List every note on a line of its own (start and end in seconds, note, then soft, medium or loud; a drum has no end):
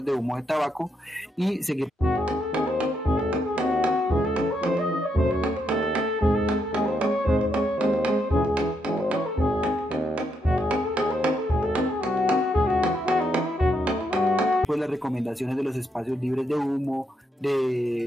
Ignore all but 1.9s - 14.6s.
2.01 2.30 G#1 medium
2.01 2.12 D#3 medium
2.01 2.12 C4 medium
2.01 2.15 F#4 medium
2.01 2.19 F#4 medium
2.01 davul low medium
2.14 2.43 G#4 medium
2.14 2.42 G#4 medium
2.14 davul high soft
2.28 2.38 D#3 medium
2.28 2.39 C4 medium
2.28 davul high medium
2.40 2.56 A4 medium
2.40 2.55 A4 medium
2.52 2.81 D#2 medium
2.52 2.63 D#3 medium
2.52 2.65 C4 medium
2.52 2.68 G#4 medium
2.52 2.69 G#4 medium
2.52 davul high medium
2.66 2.93 C5 medium
2.66 davul high soft
2.80 2.90 D#3 medium
2.80 2.91 C4 medium
2.80 davul high medium
2.93 3.07 A4 medium
2.93 3.06 A4 medium
3.04 3.33 G#1 medium
3.04 3.16 D#3 medium
3.04 3.17 C4 medium
3.04 3.19 G#4 medium
3.04 3.23 G#4 medium
3.04 davul low medium
3.18 3.41 A4 medium
3.18 3.42 A4 medium
3.18 davul high soft
3.32 3.42 D#3 medium
3.32 3.44 C4 medium
3.32 davul high medium
3.41 3.58 G#4 medium
3.41 3.46 A4 medium
3.41 3.49 A4 medium
3.47 3.59 G#4 medium
3.56 3.86 D#2 medium
3.56 3.68 D#3 medium
3.56 4.12 F#4 medium
3.56 4.15 F#4 medium
3.56 davul high medium
3.61 3.71 C4 medium
3.71 davul high soft
3.83 3.94 D#3 medium
3.83 davul high medium
3.88 3.97 C4 medium
4.08 4.38 C#2 medium
4.08 4.20 E3 medium
4.08 4.26 G#4 medium
4.08 davul low medium
4.13 4.24 C#4 medium
4.13 4.27 G#4 medium
4.24 4.53 A4 medium
4.24 4.55 A4 medium
4.24 davul high soft
4.36 4.47 E3 medium
4.36 4.49 C#4 medium
4.36 davul high medium
4.52 4.67 C#5 medium
4.52 4.65 C#5 medium
4.61 4.91 F2 medium
4.61 4.73 E3 medium
4.61 4.79 C5 medium
4.61 4.81 C5 medium
4.61 davul high medium
4.66 4.76 C#4 medium
4.77 5.05 D#5 medium
4.77 5.07 D#5 medium
4.77 davul high soft
4.89 4.99 E3 medium
4.89 5.02 C#4 soft
5.03 5.16 C#5 medium
5.03 5.17 C#5 medium
5.15 5.44 F#2 medium
5.15 5.26 A3 medium
5.15 5.27 C#4 medium
5.15 5.32 C5 medium
5.15 5.33 C5 medium
5.15 davul low loud
5.31 5.59 C#5 medium
5.31 5.58 C#5 medium
5.31 davul high soft
5.41 5.51 A3 soft
5.41 5.54 C#4 medium
5.41 davul high medium
5.56 5.68 C5 medium
5.56 5.69 C5 medium
5.56 davul high soft
5.68 5.97 D#2 medium
5.68 5.78 A3 medium
5.68 5.80 C#4 soft
5.68 6.17 A4 medium
5.68 6.18 A4 medium
5.68 davul high medium
5.83 davul high soft
5.94 6.05 A3 medium
5.94 6.06 C#4 soft
5.94 davul high medium
6.20 6.50 G#2 medium
6.20 6.31 G#3 soft
6.20 6.33 C4 medium
6.20 6.37 G#4 medium
6.20 6.36 G#4 medium
6.20 davul low medium
6.35 6.60 A4 medium
6.35 6.61 A4 medium
6.47 6.57 G#3 soft
6.47 6.57 C4 medium
6.47 davul high medium
6.61 6.73 A4 medium
6.61 6.75 A4 medium
6.73 7.02 D#2 medium
6.73 6.84 G#3 medium
6.73 6.85 C4 medium
6.73 6.87 G#4 medium
6.73 6.93 G#4 medium
6.73 davul high medium
6.86 6.99 C5 medium
6.86 davul high soft
6.91 7.02 C5 medium
6.99 7.10 G#3 medium
6.99 7.12 C4 soft
6.99 7.26 C#5 medium
6.99 davul high medium
7.03 7.30 C#5 medium
7.24 7.54 G#2 medium
7.24 7.37 G#3 medium
7.24 7.38 C4 medium
7.24 7.38 C5 loud
7.24 davul low medium
7.29 7.41 C5 medium
7.39 7.45 C5 medium
7.39 7.48 C5 medium
7.39 davul high soft
7.51 7.63 G#3 medium
7.51 7.63 C4 medium
7.51 7.79 C#5 medium
7.51 davul high medium
7.56 7.83 C#5 medium
7.78 8.07 D#2 medium
7.78 7.90 G#3 medium
7.78 7.90 C4 medium
7.78 8.30 C5 medium
7.78 8.33 C5 medium
7.78 davul high medium
7.93 davul high soft
8.05 8.17 G#3 medium
8.05 8.17 C4 medium
8.05 davul high medium
8.30 8.60 C#2 medium
8.30 8.44 E3 medium
8.30 8.43 C#4 medium
8.30 8.44 G#4 medium
8.30 8.46 G#4 medium
8.30 davul low medium
8.45 8.70 G#4 medium
8.45 8.72 G#4 medium
8.45 davul high soft
8.57 8.70 E3 medium
8.57 8.69 C#4 medium
8.57 davul high medium
8.84 9.14 G#1 medium
8.84 8.97 E3 medium
8.84 8.96 C#4 medium
8.84 8.99 G#4 medium
8.84 9.01 G#4 medium
8.84 davul high medium
8.97 9.14 C5 medium
8.97 davul high soft
9.10 9.23 E3 medium
9.10 9.21 C#4 medium
9.10 9.27 C#5 medium
9.10 davul high medium
9.25 9.37 A4 medium
9.25 9.38 A4 medium
9.37 9.66 G#1 medium
9.37 9.48 D#3 medium
9.37 9.48 C4 medium
9.37 9.87 G#4 medium
9.37 9.88 G#4 medium
9.37 davul low medium
9.63 9.75 D#3 medium
9.63 9.75 C4 medium
9.63 davul high medium
9.79 davul high soft
9.90 10.19 D#2 medium
9.90 10.02 D#3 medium
9.90 10.01 C4 medium
9.90 davul high medium
10.18 10.28 D#3 medium
10.18 10.28 C4 soft
10.18 davul high medium
10.33 davul high soft
10.43 10.73 G#1 medium
10.43 10.58 F#4 medium
10.43 10.60 F#4 medium
10.43 davul low medium
10.57 10.84 G#4 medium
10.57 10.87 G#4 medium
10.57 davul high soft
10.69 10.80 D#3 medium
10.69 10.81 C4 medium
10.69 davul high medium
10.82 10.95 A4 medium
10.82 10.96 A4 medium
10.95 11.26 D#2 medium
10.95 11.11 G#4 medium
10.95 11.13 G#4 medium
10.95 davul high medium
11.09 11.36 C5 medium
11.09 11.40 C5 medium
11.09 davul high soft
11.23 11.33 D#3 medium
11.23 11.34 C4 medium
11.23 davul high medium
11.35 11.50 A4 medium
11.35 11.52 A4 medium
11.48 11.79 G#1 medium
11.48 11.64 G#4 medium
11.48 11.66 G#4 medium
11.48 davul low medium
11.62 11.89 A4 medium
11.62 11.92 A4 medium
11.62 davul high soft
11.75 11.86 D#3 medium
11.75 11.87 C4 medium
11.75 davul high medium
11.88 12.01 G#4 medium
11.88 12.03 G#4 medium
12.00 12.31 C2 medium
12.00 12.52 F#4 medium
12.00 12.53 F#4 medium
12.00 davul high medium
12.17 davul high soft
12.29 12.39 D#3 medium
12.29 12.40 C4 medium
12.29 davul high medium
12.53 12.85 C#2 medium
12.53 12.69 G#4 medium
12.53 12.68 G#4 medium
12.53 davul low medium
12.67 12.95 F#4 medium
12.67 12.96 F#4 medium
12.67 davul high soft
12.81 12.92 E3 medium
12.81 12.92 C#4 medium
12.81 davul high medium
12.94 13.07 E4 medium
12.94 13.08 E4 medium
13.05 13.36 E2 loud
13.05 13.21 F#4 medium
13.05 13.20 F#4 medium
13.05 davul high medium
13.19 13.47 D#4 medium
13.19 davul high soft
13.33 13.44 E3 medium
13.33 13.44 C#4 medium
13.33 davul high medium
13.45 13.57 E4 medium
13.45 13.58 E4 medium
13.58 13.89 F#2 medium
13.58 13.71 F#4 medium
13.58 13.72 F#4 medium
13.58 davul low medium
13.72 14.00 D#4 medium
13.72 14.01 D#4 medium
13.86 13.96 A3 medium
13.86 13.97 C#4 medium
13.86 davul high medium
13.98 14.12 E4 medium
13.98 davul high soft
14.10 14.41 G2 loud
14.10 14.65 F#4 medium
14.10 davul high medium
14.27 davul high soft
14.39 14.49 A3 medium
14.39 14.49 C#4 soft
14.39 davul high medium
14.53 davul high soft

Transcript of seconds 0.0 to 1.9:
de humo de tabaco y seguir